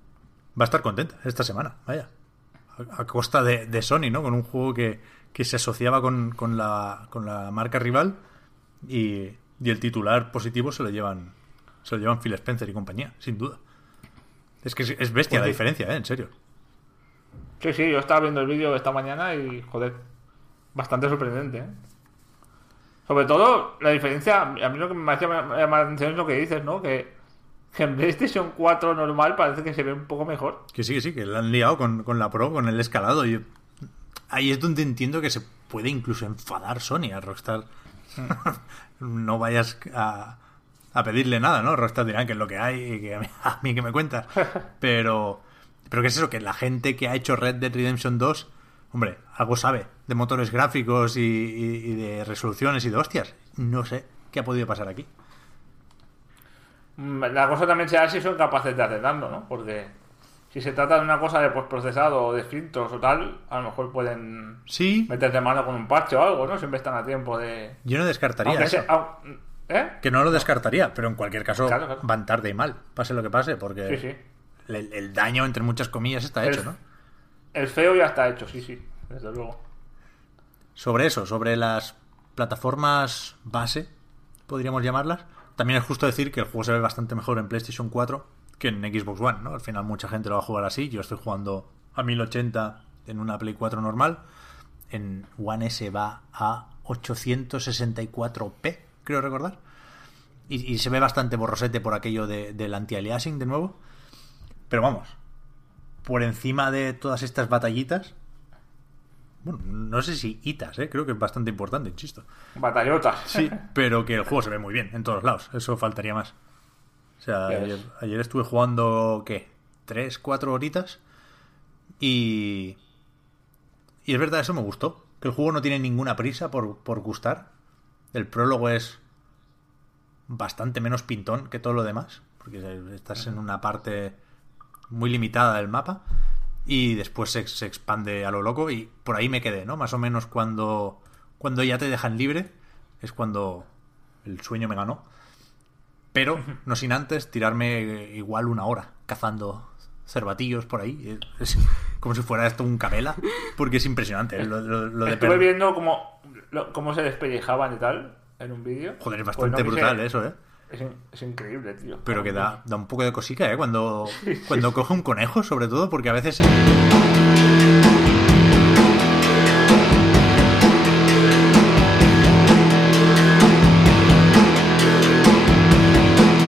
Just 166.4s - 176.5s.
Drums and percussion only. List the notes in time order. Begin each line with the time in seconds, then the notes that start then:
166.43 kick, ride
166.67 kick, ride
166.91 snare, ride
167.14 ride
167.36 ride
167.59 ride
167.83 snare, ride
168.06 kick, ride
168.28 kick, ride
168.52 kick, ride
168.76 snare, ride
168.99 ride
169.22 ride
169.46 ride
169.68 snare, ride
169.91 kick, ride
170.14 kick, ride
170.37 kick, ride
170.61 snare, ride
170.85 ride
171.08 ride
171.31 ride
171.53 snare, ride
171.77 kick, ride
172.01 kick, ride
172.24 kick, ride
172.47 snare, ride
172.70 ride
172.93 ride
173.16 ride
173.40 snare, ride
173.63 kick, ride
173.86 kick, ride
174.09 kick, ride
174.33 snare, ride
174.56 ride
174.79 ride
175.02 ride
175.24 snare, ride
175.47 kick, ride
175.71 kick, ride
175.94 kick, ride
176.17 snare, ride
176.39 ride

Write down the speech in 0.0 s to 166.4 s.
a estar contenta esta semana, vaya. A, a costa de, de Sony, ¿no? Con un juego que, que se asociaba con, con, la, con la marca rival y, y el titular positivo se lo llevan se lo llevan Phil Spencer y compañía, sin duda. Es que es, es bestia Pues la diferencia, ¿eh? En serio. Sí, sí, yo estaba viendo el vídeo esta mañana y, joder, bastante sorprendente, ¿eh? Sobre todo, la diferencia, a mí lo que me hace llamar la atención es lo que dices, ¿no? Que, que en PlayStation 4 normal parece que se ve un poco mejor. Que sí, que sí, que la han liado con, con la Pro, con el escalado. Y ahí es donde entiendo que se puede incluso enfadar Sony a Rockstar. no vayas a, a pedirle nada, ¿no? Rockstar dirán que es lo que hay y que a mí, a mí que me cuentas. Pero, pero ¿qué es eso? Que la gente que ha hecho Red Dead Redemption 2, hombre, algo sabe de motores gráficos y, y- y de resoluciones y de hostias. No sé qué ha podido pasar aquí. Mm, La cosa también será si son capaces de arreglarlo, ¿no? Porque si se trata de una cosa de postprocesado o de filtros o tal, a lo mejor pueden Sí, meterse mano con un parche o algo, ¿no? Siempre están a tiempo de... yo no descartaría Aunque eso. sea- ¿Eh? Que no lo descartaría, pero en cualquier caso Claro, claro. van tarde y mal, pase lo que pase, porque Sí, sí. El, el daño, entre muchas comillas, está El- hecho, ¿no? El feo ya está hecho, sí, sí, desde luego. Sobre eso, sobre las plataformas base, podríamos llamarlas, también es justo decir que el juego se ve bastante mejor en PlayStation 4 que en Xbox One, ¿no? Al final mucha gente lo va a jugar así, yo estoy jugando a 1080 en una Play 4 normal, en One S va a 864p, creo recordar, y, y se ve bastante borrosete por aquello de- del anti-aliasing de nuevo, pero vamos, por encima de todas estas batallitas, bueno, no sé si hitas, ¿eh? creo que es bastante importante, insisto. Batallotas. Sí, pero que el juego se ve muy bien en todos lados, eso faltaría más. O sea, ayer estuve jugando, ¿qué? ¿Tres, cuatro horitas? Y... Y es verdad, eso me gustó. Que el juego no tiene ninguna prisa por, por gustar. El prólogo es bastante menos pintón que todo lo demás. Porque estás en una parte muy limitada del mapa. Y después se, se expande a lo loco. Y por ahí me quedé, ¿no? Más o menos cuando, cuando ya te dejan libre. Es cuando el sueño me ganó. Pero no sin antes tirarme eh, igual una hora cazando cervatillos por ahí. Es como si fuera esto un cabela. Porque es impresionante. Lo, lo- lo de Estuve viendo cómo, lo- cómo se despellejaban y tal en un vídeo. Joder, es Pues bastante quise- brutal eso, ¿eh? Es, es increíble, tío. Pero que da, da un poco de cosica, ¿eh? Cuando, cuando coge un conejo, sobre todo, porque a veces